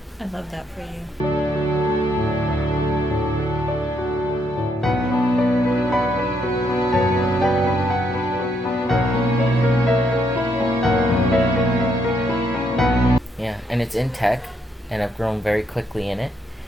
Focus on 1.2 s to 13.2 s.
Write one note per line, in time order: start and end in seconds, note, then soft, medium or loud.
1.20 2.46 D2 soft
1.20 4.64 D2 soft
1.20 2.17 A2 soft
1.20 4.64 D3 soft
1.20 4.64 F#3 soft
1.20 1.87 A3 soft
1.20 4.65 D4 soft
1.20 1.44 F#4 soft
1.20 4.60 A4 soft
1.20 1.24 D5 soft
1.24 1.75 D5 soft
1.55 2.06 F#4 soft
1.87 2.37 A3 soft
2.17 2.68 A2 soft
2.48 4.79 D2 soft
2.79 3.28 A3 soft
3.09 3.57 A2 soft
3.39 3.86 F#4 soft
3.68 4.16 D5 soft
3.98 4.46 F#4 soft
4.27 4.73 A3 soft
4.56 4.84 A2 soft
4.83 5.74 B1 soft
4.83 6.88 B1 soft
4.83 5.74 B2 soft
4.83 8.84 F#3 soft
4.83 5.08 B3 soft
4.83 8.84 B4 soft
4.83 5.64 B4 soft
4.83 5.87 F#5 medium
5.11 5.55 B3 soft
5.11 5.38 D4 soft
5.38 5.65 B3 soft
5.38 5.82 D5 soft
5.65 5.92 D4 soft
5.65 6.08 B4 soft
5.92 6.18 B3 soft
5.92 6.89 D5 soft
5.92 6.33 F#5 soft
5.92 6.88 B5 medium
6.19 6.43 D4 soft
6.19 6.58 B4 soft
6.43 6.68 B3 soft
6.43 6.82 F#4 soft
6.68 7.08 B3 soft
6.68 6.93 D4 soft
6.92 7.74 F#1 soft
6.92 7.74 F#2 soft
6.92 7.32 F#2 soft
6.92 7.16 B3 soft
6.92 7.39 C#5 soft
6.92 7.38 A5 medium
7.17 7.56 B3 soft
7.17 7.42 D4 soft
7.41 7.67 B3 soft
7.41 7.65 B4 soft
7.41 7.80 D5 soft
7.41 8.84 G5 medium
7.66 7.91 D4 soft
7.66 8.05 B4 soft
7.90 8.15 B3 soft
7.90 8.29 F#5 soft
8.14 8.40 D4 soft
8.14 8.53 B4 soft
8.39 8.64 B3 soft
8.39 8.78 F#4 soft
8.65 8.89 B3 soft
8.65 8.89 D4 soft
8.89 9.71 B1 soft
8.89 10.80 B1 soft
8.89 9.70 B2 soft
8.89 12.75 A#3 medium
8.89 9.12 A#3 soft
8.89 9.62 A#4 soft
8.89 12.75 C#5 soft
8.89 9.83 F#5 medium
9.14 9.53 A#3 soft
9.14 9.39 C#4 soft
9.39 9.63 E4 soft
9.39 9.77 C#5 soft
9.63 9.87 C#4 soft
9.63 9.87 A#4 soft
9.87 10.11 A#3 soft
9.87 10.10 A#4 soft
9.87 10.79 E5 medium
10.12 10.35 C#4 soft
10.12 10.50 A#4 soft
10.36 10.74 E4 soft
10.36 10.60 E4 soft
10.60 10.99 A#3 soft
10.60 10.84 C#4 soft
10.83 11.64 B1 medium
10.83 12.75 B1 soft
10.83 11.65 B2 medium
10.83 11.07 A#3 soft
10.83 11.29 A#4 soft
10.83 11.28 F#5 medium
11.09 11.47 F#2 soft
11.09 11.32 C#4 soft
11.32 11.57 E4 soft
11.32 11.55 A#4 soft
11.32 11.71 C#5 soft
11.32 11.79 E5 medium
11.56 11.81 C#4 soft
11.56 11.95 A#4 soft
11.80 12.05 A#3 soft
11.80 12.19 E5 medium
12.05 12.29 C#4 soft
12.05 12.44 A#4 soft
12.29 12.69 E4 soft
12.29 12.54 E4 soft
12.54 12.79 A#3 soft
12.54 12.79 C#4 soft
12.78 13.18 B1 soft
12.78 13.18 B1 medium
12.78 13.18 B2 medium
12.78 13.18 B3 medium
12.78 13.03 B3 soft
12.78 13.18 B4 medium
12.78 13.18 B4 soft
12.78 13.18 F#5 medium
13.04 13.18 B3 soft
13.04 13.18 D4 soft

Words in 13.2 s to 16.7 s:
Yeah, and it's in tech and I've grown very quickly in it